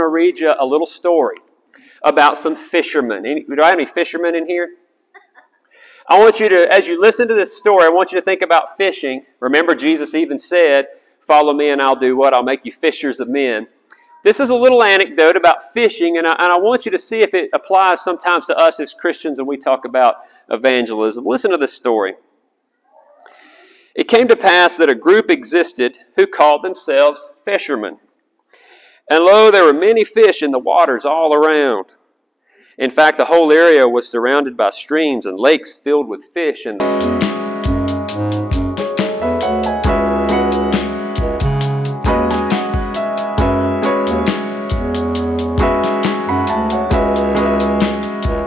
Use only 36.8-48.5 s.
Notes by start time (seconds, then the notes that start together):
Already playing: G#3 C#4 F#4 E5
36.80 B4 D#5
37.00 E2, closed hi-hat
37.21 snare, closed hi-hat
37.64 F#2, kick, closed hi-hat
37.88 closed hi-hat
38.09 G#2, closed hi-hat
38.32 closed hi-hat
38.51 F#2, kick, closed hi-hat
38.77 G#4 C#5, snare, closed hi-hat
38.97 A4 D#5, snare, closed hi-hat
39.22 E2 B4 E5
39.41 D2 C#5 F#5, closed hi-hat
39.63 D#5 G#5, closed hi-hat
39.84 C#2 G#3 C#4 F#4, kick, closed hi-hat
39.88 B4 E5
40.29 G#3 C#4 F#4 B4 F#5, closed hi-hat
40.52 closed hi-hat
40.72 snare, closed hi-hat
41.16 C#2, kick, closed hi-hat
41.40 C#3, kick, closed hi-hat
41.61 closed hi-hat
41.85 closed hi-hat
42.04 D#2 G#3 C#4 F#4 B4 B5, kick, closed hi-hat
42.09 D#5
42.31 G#5, snare, closed hi-hat
42.50 F#5, snare, closed hi-hat
42.74 kick
42.94 E5, closed hi-hat
43.18 closed hi-hat
43.38 F#2 G#3 C#4 F#4 B4 E5, kick, closed hi-hat
43.82 G#3 C#4 F#4 B4 C#5, closed hi-hat
44.07 D#2, closed hi-hat
44.26 snare, closed hi-hat
44.70 E2, kick, closed hi-hat
44.95 closed hi-hat
45.15 closed hi-hat
45.39 closed hi-hat
45.58 G#3 C#4 F#4 B4, kick, closed hi-hat
45.63 E5
45.84 snare, closed hi-hat
46.03 G#5 C#6, snare, closed hi-hat
46.29 F#2 F#5 B5
46.47 D2 E5 A5, closed hi-hat
46.70 C#5 F#5, closed hi-hat
46.90 C#2 G#3 C#4 F#4 B4 E5, kick, closed hi-hat
47.16 closed hi-hat
47.35 G#3 C#4 F#4 B4, closed hi-hat
47.39 D#5
47.45 E5
47.60 closed hi-hat
47.80 snare, closed hi-hat
48.03 closed hi-hat
48.23 C#2, kick, closed hi-hat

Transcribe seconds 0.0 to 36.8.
to read you a little story about some fishermen. Any, do I have any fishermen in here? I want you to, as you listen to this story, I want you to think about fishing. Remember, Jesus even said, Follow me, and I'll do what? I'll make you fishers of men. This is a little anecdote about fishing, and I, and I want you to see if it applies sometimes to us as Christians when we talk about evangelism. Listen to this story. It came to pass that a group existed who called themselves fishermen. And lo, there were many fish in the waters all around. In fact, the whole area was surrounded by streams and lakes filled with fish, and